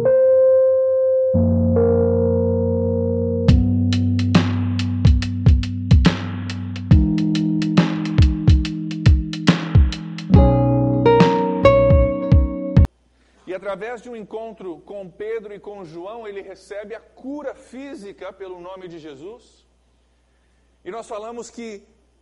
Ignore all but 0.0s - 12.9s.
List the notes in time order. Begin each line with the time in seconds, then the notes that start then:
0.05 C5
1.34 F#2 F3 A#3
1.76 A#4
3.48 G2 F#3 B3, kick, closed hi-hat
3.92 closed hi-hat
4.19 closed hi-hat
4.34 snare, closed hi-hat
4.79 closed hi-hat
5.05 kick, closed hi-hat
5.22 closed hi-hat
5.46 kick, closed hi-hat
5.63 closed hi-hat
5.91 kick, closed hi-hat
6.05 snare, closed hi-hat
6.50 closed hi-hat
6.76 closed hi-hat
6.91 E3 G#3 D#4, kick, closed hi-hat
7.18 closed hi-hat
7.35 closed hi-hat
7.62 closed hi-hat
7.77 snare, closed hi-hat
8.05 closed hi-hat
8.18 kick, closed hi-hat
8.48 kick, closed hi-hat
8.65 closed hi-hat
8.91 closed hi-hat
9.06 kick, closed hi-hat
9.33 closed hi-hat
9.47 snare, closed hi-hat
9.75 kick
9.92 closed hi-hat
10.18 closed hi-hat
10.30 F#3 B3, kick
10.34 B1 C#4 D#4 G#4
10.38 C#5
11.06 A#4
11.20 snare
11.63 A#1 C#5
11.90 kick
12.32 kick
12.77 B1, kick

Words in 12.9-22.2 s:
E através de um encontro com Pedro e com João, ele recebe a cura física pelo nome de Jesus. E nós falamos que